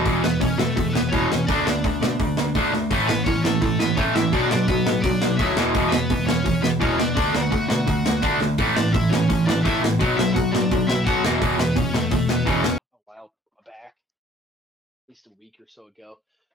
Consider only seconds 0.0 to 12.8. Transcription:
<<
  \new Staff \with { instrumentName = "Overdriven electric guitar" } { \time 4/4 \key a \major \tempo 4 = 169 << { r8 b'8 cis''8 a'8.~ a'32 a'32 b'8 cis''4 | d''2. r4 | r8 b'8 cis''8 a'4 b'8 cis''8 e''8 | d''8 d''8 b'4 d''4 e''8. r16 |
r8 b'4 cis''4 b'8 cis''8 d''8~ | d''8. fis''16 fis''8 fis''2 r8 | r8 d''8 e''8 cis''4 d''8 e''8 r8 | r8 e''8 fis''8 d''4 e''8 fis''8 r8 |
r8 b'8 cis''8 a'4 b'8 cis''4 | } \\ { r8 b8 cis'8 a4 b8 cis'4 | d'2. r4 | r8 b8 cis'8 a4 b8 cis'8 e'8 | d'8 d'8 b4 d'4 e'8. r16 |
r8 b4 cis'4 b8 cis'8 d'8~ | d'8. fis'16 fis'8 fis'2 r8 | r8 d'8 e'8 cis'4 d'8 e'8 r8 | r8 e'8 fis'8 d'4 e'8 fis'8 r8 |
r8 b8 cis'8 a4 b8 cis'4 | } >> }
  \new Staff \with { instrumentName = "Distorted electric guitar" } { \clef bass \time 4/4 \key a \major <e, b, e>8 <e, b,>8 <e, b,>8 <e, b,>8 <e, b,>8 <e, b,>8 <e, b, e>8 <e, b,>8 | <d a d'>8 <d a>8 <d a>8 <d a>8 <d a>8 <d a>8 <d a d'>8 <d a>8 | <a, e a>8 <a, e>8 <a, e>8 <a, e>8 <a, e>8 <a, e>8 <a, e a>8 <a, e>8 | <b, fis b>8 <b, fis>8 <b, fis>8 <b, fis>8 <b, fis>8 <b, fis>8 <b, fis b>8 <e, b, e>8 |
<e, b, e>8 <e, b,>8 <e, b,>8 <e, b,>8 <e, b,>8 <e, b,>8 <e, b, e>8 <e, b,>8 | <d a d'>8 <d a>8 <d a>8 <d a>8 <d a>8 <d a>8 <d a d'>8 <d a>8 | <a, e a>8 <a, e>8 <a, e>8 <a, e>8 <a, e>8 <a, e>8 <a, e a>8 <a, e>8 | <b, fis b>8 <b, fis>8 <b, fis>8 <b, fis>8 <b, fis>8 <b, fis>8 <b, fis b>8 <e, b, e>8 |
<e, b, e>8 <e, b,>8 <e, b,>8 <e, b,>8 <e, b,>8 <e, b,>8 <e, b, e>8 <e, b,>8 | }
  \new Staff \with { instrumentName = "Picked electric bass" } { \clef bass \time 4/4 \key a \major e,,8 e,,8 e,,8 e,,8 e,,8 e,,8 e,,8 e,,8 | d,8 d,8 d,8 b,8 d,8 d,8 d,8 d,8 | a,,8 a,,8 a,,8 a,,8 a,,8 a,,8 a,,8 a,,8 | b,,8 b,,8 b,,8 a,8 b,,8 b,,8 d,8 e,,8 |
e,,8 e,,8 e,,8 e,,8 e,,8 e,,8 e,,8 e,,8 | d,8 d,8 d,8 b,8 d,8 d,8 d,8 d,8 | a,,8 a,,8 a,,8 a,,8 a,,8 a,,8 a,,8 a,,8 | b,,8 b,,8 b,,8 a,8 b,,8 b,,8 fis,8 e,,8 |
e,,8 e,,8 e,,8 e,,8 e,,8 e,,8 e,,8 e,,8 | }
  \new DrumStaff \with { instrumentName = "Drums" } \drummode { \time 4/4 <hho bd>8 sn8 <hho bd>8 sn8 <hho bd>8 sn8 <hho bd>8 sn8 | <hho bd>8 sn8 <hho bd>8 sn8 <hho bd>8 sn8 <hho bd>8 sn8 | <hho bd>8 sn8 <hho bd>8 sn8 <hho bd>8 sn8 <hho bd>8 sn8 | <hho bd>8 sn8 <hho bd>8 sn8 <hho bd>8 sn8 <hho bd>8 sn8 |
<hho bd>8 sn8 <hho bd>8 sn8 <hho bd>8 sn8 <hho bd>8 sn8 | <hho bd>8 sn8 <hho bd>8 sn8 <hho bd>8 sn8 <hho bd>8 sn8 | <hho bd>8 sn8 <hho bd>8 sn8 <hho bd>8 sn8 <hho bd>8 sn8 | <hho bd>8 sn8 <hho bd>8 sn8 <hho bd>8 sn8 <hho bd>8 sn8 |
<hho bd>8 sn8 <hho bd>8 sn8 <hho bd>8 sn8 <hho bd>8 sn8 | }
>>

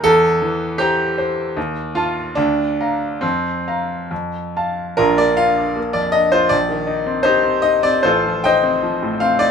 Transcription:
\new Staff \with { instrumentName = "Grand piano" } { \time 2/4 \key bes \major \tempo 4 = 77 << { a'4 g'8 r8 | r8 f'8 d'4 | c'4 r4 | <d' f' bes'>16 d''16 f''8. d''16 ees''16 c''16 |
d''4 <ees' g' c''>8 ees''16 d''16 | <f' a' c''>8 <c'' ees'' g''>4 f''16 d''16 | } \\ { e,8 e8 <c'' g'' bes''>8 c''8 | ees,8 <f'' a''>8 d,8 <f'' bes''>8 | f,8 <f'' bes''>8 f,8 <f'' a''>8 | bes,,16 bes16 f'16 d'16 bes16 f,16 d'16 f'16 |
bes,,16 ees16 ees'16 c'8 c'16 ees'16 c'16 | a,,16 f16 ees'16 c'16 f16 a,16 c'16 ees'16 | } >> }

